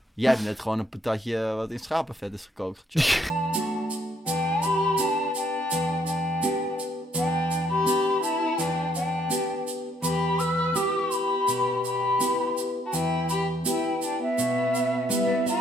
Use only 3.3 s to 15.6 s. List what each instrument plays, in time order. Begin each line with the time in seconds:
Already playing: nylon-string guitar E2, violin D4, quena A5
3.54 nylon-string guitar A3 D4 F#4, shaker
3.90 shaker
4.26 nylon-string guitar E2, violin D4, quena G5, shaker
4.62 violin G4, quena B5, shaker
4.98 nylon-string guitar B3 D4 G4, violin D4, quena A5, shaker
5.35 violin D4, quena G5, shaker
5.71 nylon-string guitar E2, shaker
6.07 violin D4, quena G5, shaker
6.42 nylon-string guitar B3 D4 G4, shaker
6.79 shaker
7.14 nylon-string guitar E2, violin D4, quena G5, shaker
7.51 shaker
7.70 violin G4, quena B5
7.86 nylon-string guitar B3 D4 G4, shaker
8.23 violin E4, quena A5, shaker
8.58 nylon-string guitar E2, violin D4, quena G5, shaker
8.95 violin D4, quena G5, shaker
9.30 nylon-string guitar B3 D4 G4, shaker
9.67 shaker
10.02 nylon-string guitar E2, violin G4, quena B5, shaker
10.39 violin B4, quena E6, shaker
10.75 nylon-string guitar B3 E4 G4, violin G4, quena D6, shaker
11.11 violin G4, quena B5, shaker
11.48 nylon-string guitar B2, shaker
11.85 violin G4, quena B5, shaker
12.20 nylon-string guitar B3 E4 G4, shaker
12.57 shaker
12.86 violin F#4, quena A5
12.93 nylon-string guitar E2, violin E4, quena G5, shaker
13.29 violin G4, quena B5, shaker
13.65 nylon-string guitar B3 E4 G4, violin E4, quena G5, shaker
14.02 violin D4, quena G5, shaker
14.22 violin B3, quena E5
14.38 nylon-string guitar B2, shaker
14.75 shaker
15.09 nylon-string guitar G3 B3 E4 B4, violin B3, shaker
15.13 quena E5
15.27 nylon-string guitar D5
15.46 violin F#4, nylon-string guitar E5, quena B5, shaker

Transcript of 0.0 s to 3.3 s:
Jij hebt net gewoon een patatje wat in schapenvet is gekookt.